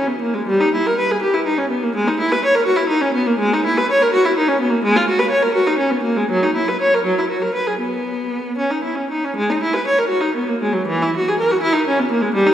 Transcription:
0.08 0.21 B3 medium
0.22 0.34 A#3 medium
0.34 0.47 G#3 medium
0.47 0.60 G3 medium
0.61 0.73 D#4 medium
0.75 0.86 E4 medium
0.87 0.98 A#4 medium
0.99 1.10 B4 medium
1.11 1.22 G#4 medium
1.22 1.33 G4 medium
1.33 1.46 E4 medium
1.46 1.58 D#4 medium
1.58 1.70 C#4 medium
1.70 1.82 B3 medium
1.83 1.95 A#3 medium
1.96 2.07 G#3 medium
2.08 2.19 D#4 medium
2.20 2.31 E4 medium
2.32 2.43 B4 medium
2.45 2.55 C#5 medium
2.55 2.66 A#4 medium
2.66 2.78 F#4 medium
2.77 2.89 E4 medium
2.89 3.02 D#4 medium
3.01 3.15 C#4 medium
3.14 3.27 B3 medium
3.27 3.40 A#3 medium
3.39 3.52 G#3 medium
3.53 3.66 D#4 medium
3.65 3.78 E4 medium
3.78 3.90 B4 medium
3.91 4.02 C#5 medium
4.02 4.14 A#4 medium
4.13 4.25 F#4 medium
4.25 4.37 E4 medium
4.37 4.49 D#4 medium
4.48 4.60 C#4 medium
4.61 4.72 B3 medium
4.70 4.83 A#3 medium
4.84 4.96 G#3 medium
4.96 5.08 F4 medium
5.08 5.20 F#4 medium
5.19 5.31 B4 medium
5.30 5.42 C#5 medium
5.42 5.55 A#4 medium
5.55 5.67 F#4 medium
5.67 5.79 D#4 medium
5.78 5.91 C#4 medium
5.90 6.03 B3 medium
6.03 6.16 A#3 medium
6.17 6.30 G#3 medium
6.30 6.42 F#3 medium
6.43 6.55 D#4 medium
6.56 6.68 E4 medium
6.68 6.80 B4 medium
6.81 6.93 C#5 medium
6.94 7.06 A#4 medium
7.05 7.17 F#3 medium
7.19 7.31 E4 medium
7.30 7.42 F#4 medium
7.42 7.55 A#4 medium
7.54 7.67 B4 medium
7.67 7.80 G#4 medium
7.79 8.55 B3 medium
8.58 8.71 C#4 medium
8.70 8.84 D#4 medium
8.84 8.97 E4 medium
8.95 9.10 C#4 medium
9.10 9.23 D#4 medium
9.24 9.37 C#4 medium
9.36 9.48 G#3 medium
9.50 9.61 D#4 medium
9.63 9.74 E4 medium
9.74 9.86 B4 medium
9.87 9.98 C#5 medium
9.98 10.10 A#4 medium
10.08 10.21 F#4 medium
10.21 10.34 D#4 medium
10.35 10.47 B3 medium
10.49 10.61 A#3 medium
10.62 10.74 G#3 medium
10.73 10.86 F#3 medium
10.88 11.00 E3 medium
11.02 11.13 E4 medium
11.17 11.27 F#4 medium
11.28 11.39 G#4 medium
11.39 11.50 A#4 medium
11.51 11.62 F#4 medium
11.63 11.73 E4 medium
11.73 11.85 D#4 medium
11.88 11.97 C#4 medium
11.99 12.09 B3 medium
12.11 12.21 A#3 medium
12.22 12.32 G#3 medium
12.35 12.45 G3 medium
12.47 12.53 D#4 medium

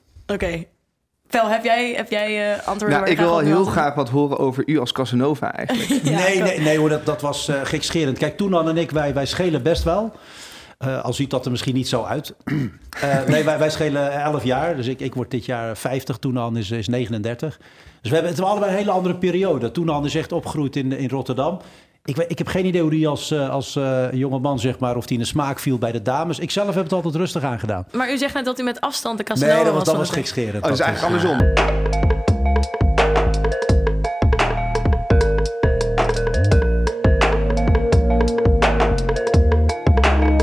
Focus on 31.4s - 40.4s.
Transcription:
31.40 32.19 G#1 loud
31.40 32.98 A#4 loud
31.40 31.57 C5 medium
31.58 clap loud
31.58 closed hi-hat medium
31.68 cross-stick medium
31.86 cross-stick soft
31.92 32.44 F5 medium
31.92 closed hi-hat medium
32.03 kick medium
32.10 cross-stick medium
32.28 32.62 C#2 loud
32.28 kick loud
32.28 cross-stick soft
32.28 closed hi-hat medium
32.45 32.62 F5 medium
32.56 cross-stick medium
32.63 closed hi-hat medium
32.74 cross-stick soft
32.81 33.25 G#1 loud
32.81 kick medium
32.98 33.50 A#4 loud
32.98 cross-stick medium
32.98 clap loud
32.98 closed hi-hat medium
33.16 cross-stick soft
33.16 clap medium
33.26 33.50 G#1 medium
33.34 closed hi-hat medium
33.44 cross-stick medium
33.51 33.68 C5 medium
33.51 closed hi-hat soft
33.62 cross-stick soft
33.62 closed hi-hat soft
33.69 34.04 G#1 loud
33.69 kick loud
33.69 closed hi-hat medium
33.87 cross-stick medium
34.04 34.56 F5 medium
34.04 cross-stick soft
34.04 closed hi-hat medium
34.22 35.02 D#1 loud
34.22 kick medium
34.33 cross-stick medium
34.40 clap loud
34.40 closed hi-hat medium
34.51 cross-stick medium
34.57 34.74 F5 medium
34.75 cross-stick medium
34.75 closed hi-hat medium
34.86 kick medium
34.93 cross-stick medium
35.10 35.45 G#1 loud
35.10 35.62 A#4 loud
35.10 kick loud
35.21 cross-stick medium
35.21 closed hi-hat medium
35.38 cross-stick medium
35.46 closed hi-hat medium
35.63 36.35 D#1 loud
35.63 35.80 C5 medium
35.63 kick medium
35.63 cross-stick medium
35.81 cross-stick medium
35.81 closed hi-hat medium
35.99 clap medium
35.99 closed hi-hat soft
36.02 closed hi-hat soft
36.04 closed hi-hat soft
36.09 cross-stick medium
36.09 closed hi-hat soft
36.14 36.33 A#4 medium
36.14 closed hi-hat soft
36.16 closed hi-hat medium
36.27 cross-stick medium
36.34 36.50 G#2 medium
36.34 36.50 C5 medium
36.34 closed hi-hat soft
36.44 closed hi-hat soft
36.51 36.86 A#1 loud
36.51 40.06 A#3 medium
36.51 37.03 A#4 loud
36.51 kick loud
36.51 closed hi-hat medium
36.60 40.38 A#4 medium
36.60 cross-stick medium
36.74 40.43 C#5 medium
36.87 cross-stick medium
36.87 closed hi-hat medium
36.99 40.43 F5 medium
37.04 37.84 G#1 loud
37.04 37.21 C5 medium
37.04 kick loud
37.04 cross-stick medium
37.22 clap loud
37.22 closed hi-hat medium
37.32 cross-stick medium
37.50 cross-stick soft
37.57 38.09 F5 medium
37.57 closed hi-hat medium
37.68 kick medium
37.75 cross-stick medium
37.92 38.27 A#1 loud
37.92 kick loud
37.92 cross-stick medium
37.92 closed hi-hat medium
38.10 38.27 F5 medium
38.21 cross-stick medium
38.28 closed hi-hat medium
38.38 cross-stick soft
38.45 38.90 G#1 loud
38.45 kick medium
38.63 39.15 A#4 loud
38.63 cross-stick medium
38.63 clap loud
38.63 closed hi-hat medium
38.81 cross-stick soft
38.81 clap medium
38.91 39.15 F1 medium
38.98 closed hi-hat medium
39.09 cross-stick medium
39.16 39.33 C5 medium
39.16 closed hi-hat soft
39.27 cross-stick medium
39.27 closed hi-hat soft
39.34 39.68 D#2 loud
39.34 40.43 D#4 medium
39.34 kick loud
39.34 closed hi-hat medium
39.46 40.43 D#5 medium
39.52 cross-stick medium
39.65 40.21 F5 medium
39.65 40.43 A#5 medium
39.65 cross-stick soft
39.65 closed hi-hat medium
39.87 40.43 C#2 loud
39.87 kick loud
39.97 cross-stick medium
40.04 clap loud
40.04 closed hi-hat medium
40.15 cross-stick soft
40.20 cross-stick soft
40.22 40.39 F5 medium
40.22 cross-stick soft
40.25 cross-stick soft
40.28 cross-stick soft

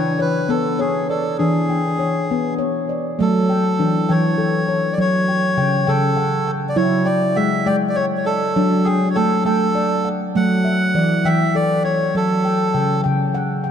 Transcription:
0.00 0.36 E3 medium
0.00 0.20 D4 medium
0.00 0.21 C#5 medium
0.00 0.80 G5 medium
0.19 0.51 B4 medium
0.19 0.78 C#5 medium
0.49 1.25 B3 medium
0.49 0.80 A4 medium
0.79 1.08 G#4 medium
0.79 1.39 C#5 medium
1.09 1.37 A4 medium
1.09 1.99 D5 medium
1.38 2.16 E3 medium
1.38 1.99 D4 medium
1.38 2.54 G#4 medium
1.70 2.59 G5 medium
1.99 2.57 C#5 medium
2.31 3.06 B3 medium
2.59 3.19 C#5 medium
2.89 3.49 D5 medium
3.19 3.71 F#3 medium
3.19 3.79 A3 medium
3.19 4.12 A4 medium
3.49 4.08 G5 medium
3.79 4.05 E3 medium
3.79 4.69 D4 medium
4.09 4.85 E3 medium
4.09 4.95 C#5 medium
4.09 4.68 G5 medium
4.38 5.28 A4 medium
4.69 5.28 C#5 medium
4.93 4.99 D5 medium
4.98 5.58 F#3 medium
4.98 5.92 C#5 medium
5.28 5.57 G5 medium
5.58 5.83 C#3 medium
5.58 5.86 G5 medium
5.87 6.64 C#3 medium
5.87 6.51 A4 medium
5.87 6.46 G5 medium
6.17 7.07 F#5 medium
6.47 7.04 G5 medium
6.69 6.77 D5 medium
6.76 7.28 F#3 medium
6.76 7.36 E4 medium
6.76 7.08 C#5 medium
7.05 7.37 D5 medium
7.05 7.65 G5 medium
7.36 7.62 G#3 medium
7.36 7.67 E5 medium
7.36 8.26 F#5 medium
7.66 8.43 G#3 medium
7.66 7.76 D5 medium
7.66 8.26 G5 medium
7.89 7.96 D5 medium
7.95 8.06 C#5 medium
7.95 8.86 C#5 medium
8.17 8.25 C#5 medium
8.25 8.87 A4 medium
8.25 8.86 D5 medium
8.56 9.07 F#3 loud
8.56 9.16 D4 medium
8.85 9.09 G#4 medium
8.85 9.15 G5 medium
9.10 9.16 C#5 medium
9.15 9.42 A3 medium
9.15 9.44 A4 medium
9.15 9.45 G5 medium
9.45 10.22 A3 medium
9.45 10.09 A4 medium
9.45 10.06 G5 medium
9.75 10.65 D5 medium
10.05 10.65 F#5 medium
10.35 10.86 F#3 medium
10.35 10.95 A3 medium
10.35 11.28 F#5 loud
10.65 11.55 E5 medium
10.95 11.20 E3 medium
10.95 11.85 D5 medium
11.25 12.02 E3 medium
11.25 11.56 E5 medium
11.25 11.85 G5 medium
11.55 12.45 A4 medium
11.55 11.83 D5 medium
11.84 12.15 C#5 medium
11.84 12.45 C#5 medium
12.15 12.75 F#3 medium
12.15 13.01 A4 medium
12.45 12.73 G5 medium
12.74 13.00 C#3 medium
12.74 13.03 G5 medium
13.04 13.71 C#3 medium
13.04 13.63 G5 medium
13.34 13.71 F#5 medium
13.64 13.71 G5 medium

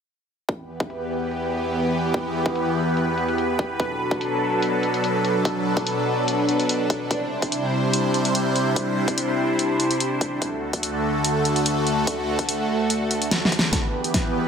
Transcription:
0.49 3.76 E2 medium
0.49 3.76 E3 medium
0.49 3.76 B3 medium
0.49 3.76 G4 medium
0.49 7.07 B4 medium
0.49 kick loud
0.80 kick medium
0.80 closed hi-hat soft
0.90 closed hi-hat medium
1.31 closed hi-hat medium
1.52 closed hi-hat soft
1.63 closed hi-hat soft
1.73 closed hi-hat medium
1.93 closed hi-hat soft
2.14 kick loud
2.14 closed hi-hat medium
2.46 kick loud
2.46 closed hi-hat soft
2.55 closed hi-hat medium
2.97 closed hi-hat medium
3.18 closed hi-hat soft
3.29 closed hi-hat soft
3.38 closed hi-hat medium
3.59 kick loud
3.59 closed hi-hat soft
3.80 7.07 B2 medium
3.80 7.07 F#3 medium
3.80 10.38 D4 medium
3.80 7.07 A4 medium
3.80 kick loud
3.80 closed hi-hat medium
4.11 kick loud
4.11 closed hi-hat soft
4.21 closed hi-hat medium
4.62 closed hi-hat medium
4.83 closed hi-hat soft
4.94 closed hi-hat soft
5.04 closed hi-hat medium
5.25 closed hi-hat soft
5.45 kick loud
5.45 closed hi-hat medium
5.77 kick loud
5.77 closed hi-hat soft
5.87 closed hi-hat medium
6.28 closed hi-hat medium
6.49 closed hi-hat soft
6.60 closed hi-hat soft
6.69 closed hi-hat medium
6.90 kick loud
6.90 closed hi-hat soft
7.11 10.38 C3 medium
7.11 10.38 G3 medium
7.11 10.38 E4 medium
7.11 10.38 C5 medium
7.11 kick loud
7.11 closed hi-hat medium
7.42 kick loud
7.42 closed hi-hat soft
7.52 closed hi-hat medium
7.93 closed hi-hat medium
8.14 closed hi-hat soft
8.25 closed hi-hat soft
8.35 closed hi-hat medium
8.56 closed hi-hat soft
8.76 kick loud
8.76 closed hi-hat medium
9.08 kick medium
9.08 closed hi-hat soft
9.18 closed hi-hat medium
9.59 closed hi-hat medium
9.80 closed hi-hat soft
9.91 closed hi-hat soft
10.00 closed hi-hat medium
10.21 kick medium
10.21 closed hi-hat soft
10.42 13.69 D2 medium
10.42 13.69 D3 medium
10.42 13.69 A3 medium
10.42 13.69 F#4 medium
10.42 13.69 A4 medium
10.42 kick loud
10.42 closed hi-hat medium
10.73 kick medium
10.73 closed hi-hat soft
10.83 closed hi-hat medium
11.24 closed hi-hat medium
11.45 closed hi-hat soft
11.56 closed hi-hat soft
11.66 closed hi-hat medium
11.87 closed hi-hat soft
12.07 kick loud
12.07 closed hi-hat medium
12.39 kick medium
12.39 closed hi-hat soft
12.49 closed hi-hat medium
12.90 closed hi-hat medium
13.11 closed hi-hat soft
13.22 closed hi-hat soft
13.31 snare medium
13.31 closed hi-hat medium
13.45 snare medium
13.52 kick medium
13.52 closed hi-hat soft
13.59 snare medium
13.73 14.48 E2 medium
13.73 14.48 E3 medium
13.73 14.48 B3 medium
13.73 14.48 G4 medium
13.73 14.48 B4 medium
13.73 kick medium
13.73 snare soft
13.73 closed hi-hat medium
14.04 closed hi-hat medium
14.14 kick medium
14.14 snare soft
14.14 closed hi-hat medium

